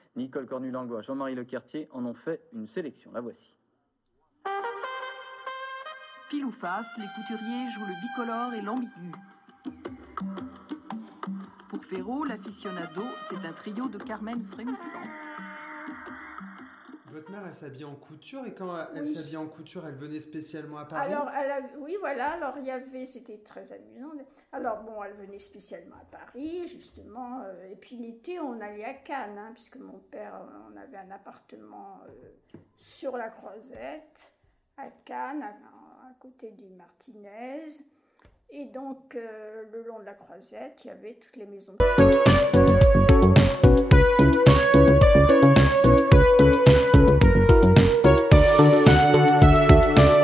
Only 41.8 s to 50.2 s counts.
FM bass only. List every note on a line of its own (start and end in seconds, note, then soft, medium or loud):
41.99 42.08 F#1 medium
42.26 42.36 F#1 loud
42.54 42.64 F#1 medium
42.67 42.77 F#1 loud
42.95 43.05 F#1 medium
43.22 43.32 F#2 loud
43.36 43.46 F#1 loud
43.64 43.74 B1 medium
43.91 44.01 C#2 loud
44.19 44.29 C#2 loud
44.46 44.56 C#2 medium
44.74 44.84 C#2 medium
44.88 44.98 C#2 loud
45.15 45.25 C#2 loud
45.43 45.53 C#3 medium
45.56 45.66 C#2 loud
45.84 45.94 B1 medium
46.11 46.21 C#2 loud
46.39 46.49 C#2 loud
46.66 46.76 C#2 medium
46.94 47.04 C#2 loud
47.08 47.18 C#2 loud
47.22 47.32 F#1 loud
47.35 47.45 F#1 medium
47.63 47.73 F#2 medium
47.76 47.86 F#1 loud
48.04 48.14 C#2 medium
48.32 48.42 D2 loud
48.59 48.69 D3 loud
48.86 48.96 D2 loud
49.14 49.24 D3 loud
49.42 49.52 D2 loud
49.69 49.79 D2 medium
49.97 50.07 C#2 medium